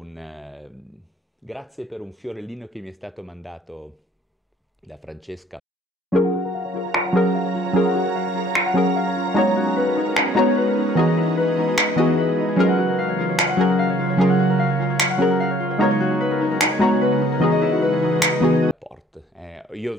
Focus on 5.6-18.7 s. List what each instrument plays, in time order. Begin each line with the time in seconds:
6.12 synth pluck F#3 C#4 G#4 A#4, ambient pad F#3 C#4 A#5, harp F4
6.25 harp F#5
6.34 harp F#4
6.44 harp A#4
6.54 harp F5
6.64 harp C#5
6.74 harp F4
6.85 harp C#5
6.94 harp F4, finger snap
7.05 harp F#5
7.13 synth pluck F#3 C#4 G#4, harp F#4
7.17 synth pluck A#4
7.25 harp A#4
7.35 harp F5
7.45 harp C#5
7.55 harp F4
7.65 harp C#5
7.73 synth pluck F#3 C#4 G#4 A#4, harp F4
7.85 harp F#5
7.95 harp F#4
8.05 harp A#4
8.15 harp F5
8.26 harp C#5
8.35 harp F4
8.46 harp C#5
8.55 harp F4, finger snap
8.66 harp F#5
8.74 synth pluck F#3 C#4 G#4
8.78 synth pluck A#4
8.86 harp A#4
8.96 harp F5
9.06 harp C#5
9.16 harp F4
9.27 harp C#5
9.34 synth pluck G#3 B3 D#4 F#4 C#5 A#5, ambient pad G#3 B3 F#4, harp D#4
9.47 harp C#5
9.56 harp F#4
9.67 harp G#4
9.76 harp B4
9.87 harp A#4
9.96 harp D#4
10.07 harp A#4
10.16 harp D#4, finger snap
10.27 harp C#5
10.35 synth pluck G#3 B3 D#4 F#4 A#5, harp F#4
10.39 synth pluck C#5
10.47 harp G#4
10.57 harp B4
10.67 harp A#4
10.77 harp D#4
10.88 harp A#4
10.95 synth pluck E3 B3 F#4 D#5, ambient pad E3 D#5, harp D#4
10.99 synth pluck G#4
11.08 harp D#5
11.17 harp E4
11.28 harp F#4
11.37 harp B4
11.48 harp G#4
11.57 harp D#4
11.68 harp G#4
11.78 harp D#4, finger snap
11.88 harp D#5
11.96 synth pluck E3 B3 F#4 D#5, harp E4
12.00 synth pluck G#4
12.08 harp F#4
12.18 harp B4
12.28 harp G#4
12.38 harp D#4
12.49 harp G#4
12.56 ambient pad C#3 F#3, synth pluck F#3 C#4 G#4 A#4, harp F4
12.69 harp F#5
12.78 harp F#4
12.89 harp A#4
12.99 harp F5
13.09 harp C#5
13.19 harp F4
13.29 harp C#5
13.39 harp F4, finger snap
13.49 harp F#5
13.57 synth pluck F#3 C#4 G#4 A#4, harp F#4
13.69 harp A#4
13.79 harp F5
13.89 harp C#5
13.99 harp F4
14.09 harp C#5
14.17 synth pluck F#3 C#4 G#4, harp F4
14.21 synth pluck A#4
14.30 harp F#5
14.39 harp F#4
14.50 harp A#4
14.59 harp F5
14.70 harp C#5
14.80 harp F4
14.90 harp C#5
15.00 harp F4, finger snap
15.10 harp F#5
15.18 synth pluck F#3 C#4 G#4 A#4, harp F#4
15.30 harp A#4
15.40 harp F5
15.50 harp C#5
15.60 harp F4
15.71 harp C#5
15.78 ambient pad C#3 G#3 B3 F#4, synth pluck G#3 B3 D#4 F#4 C#5 A#5, harp D#4
15.91 harp C#5
16.00 harp F#4
16.11 harp G#4
16.21 harp B4
16.31 harp A#4
16.41 harp D#4
16.51 harp A#4
16.61 harp D#4, finger snap
16.71 harp C#5
16.79 synth pluck G#3 B3 D#4 F#4 A#5, harp F#4
16.83 synth pluck C#5
16.92 harp G#4
17.01 harp B4
17.12 harp A#4
17.22 harp D#4
17.32 harp A#4
17.39 synth pluck E3 B3 F#4 G#4 D#5, ambient pad E3 G#3 D#5, harp D#4
17.52 harp D#5
17.62 harp E4
17.72 harp F#4
17.82 harp B4
17.92 harp G#4
18.02 harp D#4
18.12 harp G#4
18.22 harp D#4, finger snap
18.32 harp D#5
18.40 synth pluck E3 B3 D#4 F#4 G#4, harp D#4
18.53 harp G#4
18.62 harp F#4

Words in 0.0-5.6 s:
un... Uh, grazie per un fiorellino che mi è stato mandato da Francesca